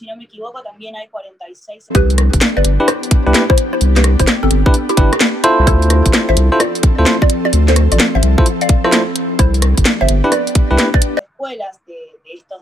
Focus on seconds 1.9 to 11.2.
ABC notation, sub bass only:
X:1
M:4/4
L:1/16
Q:"Swing 16ths" 1/4=129
K:C
V:1 name="Sub bass" clef=bass
C,,3 G,,, z G,,, G,,, z4 C,, z4 | C,,3 G,,, z G,,, G,,, z3 G,,, z4 C,, | D,,3 A,,, z A,,, C,, z4 D,, z4 | D,,3 A,,, z A,,, C,, z8 z |
C,,3 G,,, z G,,, G,,, z4 C,, z4 |]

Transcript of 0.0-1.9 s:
no me equivoco, también hay 46